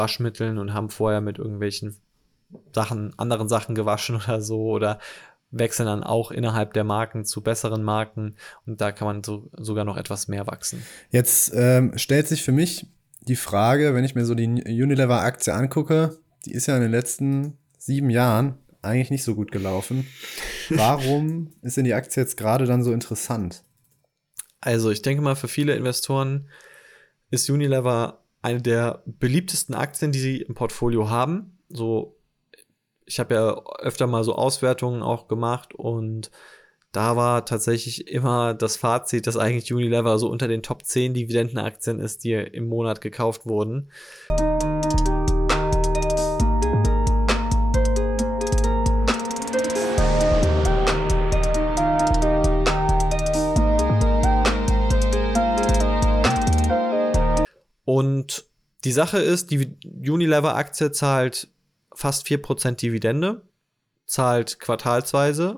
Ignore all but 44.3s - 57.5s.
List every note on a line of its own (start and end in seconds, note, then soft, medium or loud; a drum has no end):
44.30 44.91 D#1 loud
44.30 44.59 D#3 medium
44.30 45.14 A#3 loud
44.30 45.05 G4 medium
44.30 45.94 D#5 loud
44.38 44.83 D#4 medium
44.38 closed hi-hat medium
44.60 45.49 D#3 medium
44.60 closed hi-hat medium
44.83 46.17 D#4 medium
44.83 closed hi-hat medium
44.90 45.26 D#1 loud
44.90 closed hi-hat medium
44.98 closed hi-hat medium
45.05 46.68 G4 medium
45.05 closed hi-hat medium
45.28 45.71 D#1 loud
45.28 closed hi-hat medium
45.50 46.45 D#3 medium
45.50 snare loud
45.50 clap medium
45.50 closed hi-hat medium
45.73 46.37 D#1 loud
45.73 closed hi-hat medium
45.84 closed hi-hat loud
45.95 47.73 D#5 medium
45.95 closed hi-hat medium
46.02 closed hi-hat medium
46.10 closed hi-hat medium
46.17 48.88 D#4 medium
46.17 open hi-hat medium
46.40 46.64 G#1 loud
46.40 47.29 A#3 loud
46.40 closed hi-hat medium
46.62 46.73 C2 loud
46.62 47.96 G#4 medium
46.62 closed hi-hat medium
46.73 46.84 G#2 loud
46.84 47.06 G#1 loud
46.84 48.63 A#4 medium
46.84 closed hi-hat medium
47.07 47.50 G#1 loud
47.07 closed hi-hat medium
47.29 48.18 A#3 loud
47.29 snare loud
47.29 clap medium
47.29 closed hi-hat medium
47.51 47.73 G#1 loud
47.51 closed hi-hat medium
47.74 48.49 G#1 loud
47.74 49.53 C5 medium
47.74 closed hi-hat medium
47.85 closed hi-hat medium
47.96 48.40 G#4 medium
47.96 closed hi-hat medium
48.19 49.08 A#3 medium
48.19 closed hi-hat medium
48.19 riser medium
48.41 49.75 G#4 medium
48.41 closed hi-hat soft
48.47 closed hi-hat medium
48.52 48.85 G#1 loud
48.52 closed hi-hat medium
48.58 closed hi-hat medium
48.64 50.76 A#4 medium
48.64 closed hi-hat medium
48.86 49.08 G#1 loud
48.86 closed hi-hat medium
49.08 52.30 A#3 medium
49.08 snare loud
49.08 clap medium
49.08 closed hi-hat medium
49.14 closed hi-hat medium
49.19 closed hi-hat medium
49.25 closed hi-hat soft
49.31 closed hi-hat medium
49.36 closed hi-hat medium
49.42 closed hi-hat medium
49.47 closed hi-hat medium
49.53 51.51 C5 loud
49.53 closed hi-hat soft
49.59 closed hi-hat medium
49.64 closed hi-hat medium
49.70 closed hi-hat medium
49.75 50.49 G#4 medium
49.75 open hi-hat medium
49.98 50.30 D#1 loud
49.98 53.52 D#3 medium
49.98 50.87 D#3 loud
49.98 53.52 D#4 medium
49.98 53.53 G4 medium
49.98 57.45 A#4 medium
49.98 50.61 D#5 loud
49.98 closed hi-hat medium
49.98 downlifter medium
50.20 51.54 D#4 medium
50.20 closed hi-hat medium
50.31 50.42 D#1 loud
50.43 50.64 D#2 loud
50.43 52.21 G4 medium
50.43 closed hi-hat medium
50.65 51.08 D#1 loud
50.65 50.86 G5 medium
50.65 closed hi-hat medium
50.87 51.75 D#3 medium
50.87 snare loud
50.87 clap medium
50.87 closed hi-hat medium
51.10 51.31 D#1 loud
51.10 closed hi-hat loud
51.32 52.07 D#1 loud
51.32 53.11 D#5 loud
51.32 closed hi-hat medium
51.43 closed hi-hat medium
51.54 51.99 D#4 medium
51.54 closed hi-hat medium
51.77 52.65 D#3 loud
51.77 52.19 F5 loud
51.77 closed hi-hat medium
51.99 53.34 D#4 medium
51.99 closed hi-hat medium
52.07 52.43 D#1 loud
52.07 closed hi-hat medium
52.14 closed hi-hat medium
52.22 53.84 G4 medium
52.22 52.64 D#5 medium
52.22 closed hi-hat medium
52.44 52.87 D#1 loud
52.44 closed hi-hat medium
52.66 53.61 D#3 loud
52.66 53.09 G5 medium
52.66 snare loud
52.66 clap medium
52.66 closed hi-hat medium
52.89 53.53 D#1 loud
52.89 closed hi-hat medium
53.00 closed hi-hat loud
53.11 54.89 D#5 loud
53.11 closed hi-hat medium
53.19 closed hi-hat medium
53.26 closed hi-hat medium
53.33 56.04 D#4 medium
53.33 open hi-hat medium
53.56 53.80 G#1 loud
53.56 57.11 G#3 medium
53.56 54.45 A#3 loud
53.56 57.45 D#4 medium
53.56 57.11 C5 medium
53.56 54.19 D#5 loud
53.56 closed hi-hat medium
53.78 53.89 C2 loud
53.78 55.12 G#4 medium
53.78 closed hi-hat medium
53.90 54.00 G#2 loud
54.01 54.22 G#1 loud
54.01 55.80 A#4 medium
54.01 closed hi-hat medium
54.23 54.66 G#1 loud
54.23 54.45 G5 medium
54.23 closed hi-hat medium
54.46 55.35 A#3 loud
54.46 snare loud
54.46 clap medium
54.46 closed hi-hat medium
54.68 54.90 G#1 loud
54.68 closed hi-hat loud
54.90 55.66 G#1 loud
54.90 56.69 C5 medium
54.90 closed hi-hat medium
55.02 closed hi-hat medium
55.13 55.56 G#4 medium
55.13 closed hi-hat medium
55.35 56.24 A#3 loud
55.35 55.77 F5 loud
55.35 closed hi-hat medium
55.57 56.91 G#4 medium
55.57 closed hi-hat soft
55.63 closed hi-hat medium
55.69 56.01 G#1 loud
55.69 closed hi-hat medium
55.74 closed hi-hat medium
55.80 57.45 A#4 loud
55.80 56.22 D#5 medium
55.80 closed hi-hat medium
56.02 56.26 G#1 loud
56.02 closed hi-hat medium
56.25 56.37 C3 loud
56.25 57.45 A#3 medium
56.25 56.67 G5 medium
56.25 snare loud
56.25 clap loud
56.25 closed hi-hat medium
56.30 closed hi-hat medium
56.36 56.47 G#1 loud
56.36 closed hi-hat medium
56.42 closed hi-hat soft
56.47 56.69 D#2 loud
56.47 closed hi-hat medium
56.53 closed hi-hat medium
56.58 closed hi-hat medium
56.64 closed hi-hat medium
56.70 57.45 C5 loud
56.70 56.91 F5 medium
56.92 57.45 G#4 medium
56.92 57.13 D#5 medium
57.14 57.45 D#1 loud
57.14 57.45 D#3 loud
57.14 57.45 D#3 medium
57.14 57.45 G4 medium
57.14 57.45 D#5 loud
57.14 closed hi-hat medium
57.37 57.45 D#4 medium
57.37 closed hi-hat medium